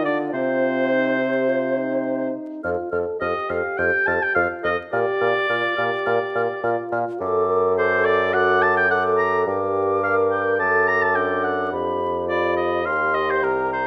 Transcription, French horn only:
0, 0, Header, 1, 2, 480
1, 0, Start_track
1, 0, Key_signature, -2, "major"
1, 0, Tempo, 573066
1, 280, Time_signature, 4, 2, 24, 8
1, 5077, Tempo, 564972
1, 6047, Key_signature, -2, "minor"
1, 9397, Tempo, 574163
1, 11667, End_track
2, 0, Start_track
2, 0, Title_t, "French horn"
2, 0, Program_c, 0, 60
2, 0, Note_on_c, 0, 65, 49
2, 770, Note_on_c, 0, 63, 47
2, 782, Note_off_c, 0, 65, 0
2, 999, Note_on_c, 0, 67, 52
2, 1011, Note_off_c, 0, 63, 0
2, 1242, Note_on_c, 0, 65, 52
2, 1255, Note_off_c, 0, 67, 0
2, 1480, Note_off_c, 0, 65, 0
2, 1485, Note_on_c, 0, 63, 55
2, 2194, Note_off_c, 0, 63, 0
2, 2213, Note_on_c, 0, 65, 55
2, 2445, Note_off_c, 0, 65, 0
2, 2450, Note_on_c, 0, 69, 58
2, 2681, Note_off_c, 0, 69, 0
2, 2686, Note_on_c, 0, 67, 66
2, 3647, Note_on_c, 0, 65, 58
2, 3660, Note_off_c, 0, 67, 0
2, 3955, Note_off_c, 0, 65, 0
2, 4127, Note_on_c, 0, 67, 74
2, 4570, Note_off_c, 0, 67, 0
2, 4603, Note_on_c, 0, 65, 59
2, 4837, Note_off_c, 0, 65, 0
2, 4841, Note_on_c, 0, 67, 70
2, 5548, Note_off_c, 0, 67, 0
2, 5567, Note_on_c, 0, 65, 62
2, 6048, Note_on_c, 0, 69, 74
2, 6061, Note_off_c, 0, 65, 0
2, 6290, Note_off_c, 0, 69, 0
2, 6296, Note_on_c, 0, 70, 76
2, 6535, Note_on_c, 0, 69, 68
2, 6548, Note_off_c, 0, 70, 0
2, 7013, Note_on_c, 0, 66, 63
2, 7026, Note_off_c, 0, 69, 0
2, 7480, Note_off_c, 0, 66, 0
2, 7485, Note_on_c, 0, 69, 70
2, 7970, Note_on_c, 0, 67, 69
2, 7983, Note_off_c, 0, 69, 0
2, 8436, Note_off_c, 0, 67, 0
2, 8441, Note_on_c, 0, 70, 72
2, 8910, Note_off_c, 0, 70, 0
2, 8922, Note_on_c, 0, 69, 62
2, 9259, Note_off_c, 0, 69, 0
2, 9400, Note_on_c, 0, 62, 55
2, 10111, Note_off_c, 0, 62, 0
2, 10355, Note_on_c, 0, 65, 56
2, 10796, Note_off_c, 0, 65, 0
2, 10822, Note_on_c, 0, 67, 57
2, 11667, Note_off_c, 0, 67, 0
2, 11667, End_track
0, 0, End_of_file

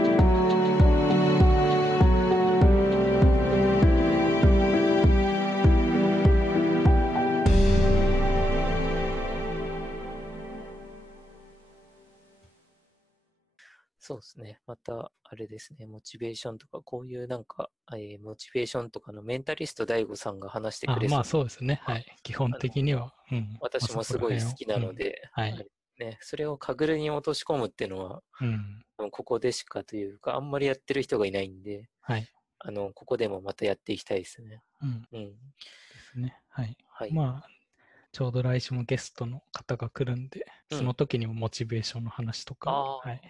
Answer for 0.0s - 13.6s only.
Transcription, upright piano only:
0, 0, Header, 1, 2, 480
1, 0, Start_track
1, 0, Tempo, 606061
1, 148, Time_signature, 4, 2, 24, 8
1, 10762, End_track
2, 0, Start_track
2, 0, Title_t, "Upright piano"
2, 0, Program_c, 0, 0
2, 0, Control_c, 0, 64, 127
2, 0, Note_on_c, 0, 55, 82
2, 0, Note_on_c, 0, 60, 65
2, 0, Note_on_c, 0, 64, 90
2, 149, Note_on_c, 0, 54, 88
2, 158, Control_c, 0, 64, 0
2, 162, Note_off_c, 0, 55, 0
2, 164, Note_off_c, 0, 60, 0
2, 165, Note_off_c, 0, 64, 0
2, 285, Note_off_c, 0, 54, 0
2, 292, Control_c, 0, 64, 127
2, 630, Note_on_c, 0, 62, 60
2, 857, Note_off_c, 0, 62, 0
2, 869, Note_on_c, 0, 54, 63
2, 1005, Note_off_c, 0, 54, 0
2, 1110, Note_on_c, 0, 66, 85
2, 1337, Note_off_c, 0, 66, 0
2, 1587, Note_on_c, 0, 54, 85
2, 1724, Note_off_c, 0, 54, 0
2, 1827, Note_on_c, 0, 66, 86
2, 1964, Note_off_c, 0, 66, 0
2, 2069, Note_on_c, 0, 55, 90
2, 2078, Control_c, 0, 64, 0
2, 2202, Control_c, 0, 64, 127
2, 2205, Note_off_c, 0, 55, 0
2, 2547, Note_on_c, 0, 60, 59
2, 2776, Note_off_c, 0, 60, 0
2, 2787, Note_on_c, 0, 55, 67
2, 2924, Note_off_c, 0, 55, 0
2, 3028, Note_on_c, 0, 64, 84
2, 3256, Note_off_c, 0, 64, 0
2, 3509, Note_on_c, 0, 55, 79
2, 3645, Note_off_c, 0, 55, 0
2, 3749, Note_on_c, 0, 64, 83
2, 3885, Note_off_c, 0, 64, 0
2, 3989, Note_on_c, 0, 55, 80
2, 3999, Control_c, 0, 64, 0
2, 4125, Note_off_c, 0, 55, 0
2, 4126, Control_c, 0, 64, 127
2, 4469, Note_on_c, 0, 64, 58
2, 4697, Note_off_c, 0, 64, 0
2, 4709, Note_on_c, 0, 55, 60
2, 4845, Note_off_c, 0, 55, 0
2, 4948, Note_on_c, 0, 67, 80
2, 5176, Note_off_c, 0, 67, 0
2, 5189, Note_on_c, 0, 64, 61
2, 5417, Note_off_c, 0, 64, 0
2, 5427, Note_on_c, 0, 79, 58
2, 5655, Note_off_c, 0, 79, 0
2, 5667, Note_on_c, 0, 79, 62
2, 5895, Note_off_c, 0, 79, 0
2, 5906, Note_on_c, 0, 55, 78
2, 5916, Control_c, 0, 64, 0
2, 6071, Control_c, 0, 64, 127
2, 6130, Note_off_c, 0, 55, 0
2, 9818, Control_c, 0, 64, 0
2, 10762, End_track
0, 0, End_of_file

